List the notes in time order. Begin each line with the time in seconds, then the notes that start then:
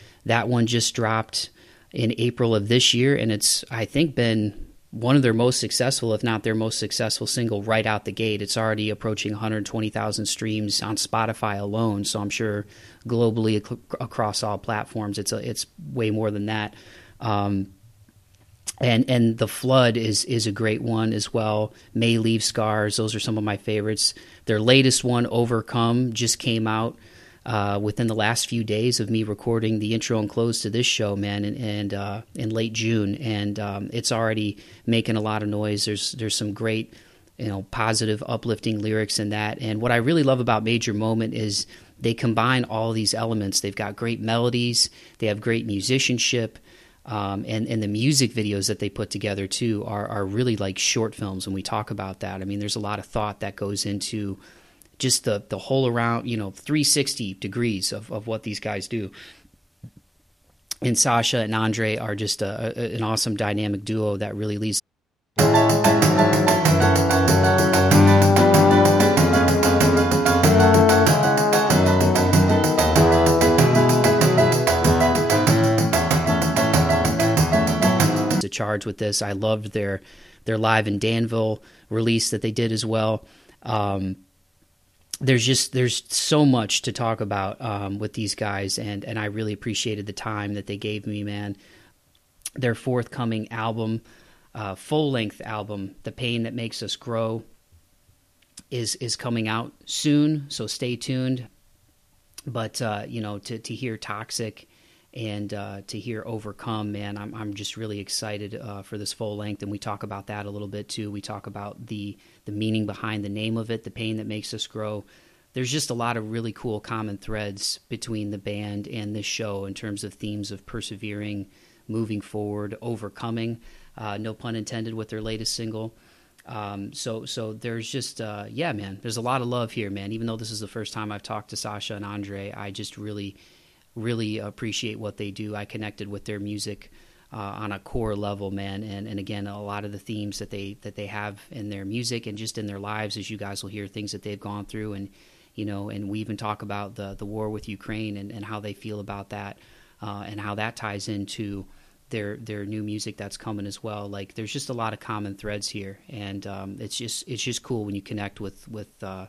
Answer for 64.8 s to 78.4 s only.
65.38 A2 G#3 C#4 E4 G#4 C#5 E5 A5, pandeiro
65.54 C#5 E5 A5, pandeiro
65.69 muted cavaquinho stroke, pandeiro
65.84 A2 G#3 C#4 E4 C#5 E5 A5, pandeiro
66.01 G#2 E3 F#3 G#4 C#5 E5 A5, pandeiro
66.18 G#3 C#4 E4 C#5 E5 A5, pandeiro
66.33 pandeiro
66.47 C#4 E4 A4 C#5 E5 A5, pandeiro
66.64 F#2 E3 F#3 E4 A4 C#5 F#5, pandeiro
66.80 C#4 E4 A4 C#5 F#5, pandeiro
66.95 muted cavaquinho stroke, pandeiro
67.10 F#2 A4 C#5 F#5, pandeiro
67.28 F#2 C#3 F#3 C#4 E4 A4, pandeiro
67.43 A4 C#5 F#5, pandeiro
67.58 C#4 E4 A4, pandeiro
67.72 F#2 A4 C#5 F#5, pandeiro
67.90 G2 F3 G3 B3 D4 F4 G4 B4 D5, pandeiro
68.07 G4 B4 D5, pandeiro
68.22 muted cavaquinho stroke, pandeiro
68.36 G2 F3 B3 D4 G4 B4 D5, pandeiro
68.54 G2 D3 F4 G4 B4 D5, pandeiro
68.70 F3 B3 D4 G4 B4 D5, pandeiro
68.85 pandeiro
69.00 B3 C#4 G4 G#4 B4 D5, pandeiro
69.17 F2 F3 G#3 F4 B4 C#5 F5, pandeiro
69.33 B3 C#4 G#4 B4 C#5 F5, pandeiro
69.48 muted cavaquinho stroke, pandeiro
69.63 F2 B4 C#5 F5, pandeiro
69.80 F2 F3 B3 C#4 G#4, pandeiro
69.97 B4 C#5 F5, pandeiro
70.11 B3 C#4 G#4, pandeiro
70.25 F2 B4 C#5 F5, pandeiro
70.43 F#2 F#3 A3 C#4 E4 A4 C#5 F#5, pandeiro
70.60 A4 C#5 F#5, pandeiro
70.74 C#4 E4 A4, muted cavaquinho stroke, pandeiro
70.89 F#2 A4 C#5 F#5, pandeiro
71.06 C#3 G#3 E4 A4 C#5 F#5, pandeiro
71.23 C#4 E4 C#5 F#5, pandeiro
71.37 pandeiro
71.52 A4 C#5 F#5, pandeiro
71.70 F#2 F#3 B3 D#4 A4 B4 D#5, pandeiro
71.85 A4 B4 D#5, pandeiro
72.00 B3 D#4 A4, muted cavaquinho stroke, pandeiro
72.15 F#2 A4 B4 D#5, pandeiro
72.26 D3
72.33 F#2 D#3 F#3, pandeiro
72.48 B3 D#4 A4 B4 D#5, pandeiro
72.64 pandeiro
72.78 D#2 A4 B4 D#5, pandeiro
72.95 E2 E3 B3 E4 G#4 B4 E5, pandeiro
73.11 G#4 B4 E5, pandeiro
73.26 muted cavaquinho stroke, pandeiro
73.41 E2 B3 E4 G#4 B4 E5, pandeiro
73.58 B2 G#3 E4 G#4 B4 E5, pandeiro
73.74 B3 E4 G#4 B4 E5, pandeiro
73.89 pandeiro
74.04 B3 E4 G#4 B4 E5, pandeiro
74.21 B2 E3 F#3 E4 G#4 B4 E5, pandeiro
74.37 B3 E4 G#4 B4 E5, pandeiro
74.52 E3, muted cavaquinho stroke, pandeiro
74.67 E2 G#4 B4 E5, pandeiro
74.84 E2 B2 B3 E4 G#4, pandeiro
75.00 G#4 B4 E5, pandeiro
75.15 B3 E4 G#4, pandeiro
75.30 G#2 G#4 B4 E5, pandeiro
75.47 A2 E3 A3 C#4 E4 A4 C#5 E5, pandeiro
75.64 pandeiro
75.78 E3 A3 C#4, muted cavaquinho stroke, pandeiro
75.93 E2 A4 C#5 E5, pandeiro
76.10 E2 E3 E4 A4 C#5 E5, pandeiro
76.26 E3 A3 C#4 A4 C#5 E5, pandeiro
76.42 pandeiro
76.56 A2 E3 A3 C#4 A4 C#5 E5, pandeiro
76.73 E2 A2 E4 A4 C#5 E5, pandeiro
76.89 A4 C#5 E5, pandeiro
77.04 E3 A3 C#4, muted cavaquinho stroke, pandeiro
77.19 A2 A4 C#5 E5, pandeiro
77.37 E2 E3, pandeiro
77.52 E3 A3 C#4 A4 C#5 E5, pandeiro
77.66 E4 A4 C#5 E5, pandeiro
77.81 A2 F#3 B3 E4 A4 C#5 E5, pandeiro
77.99 G#2 F#4 G#4 B4 E5, pandeiro
78.16 pandeiro
78.30 F#3 B3 E4, muted cavaquinho stroke, pandeiro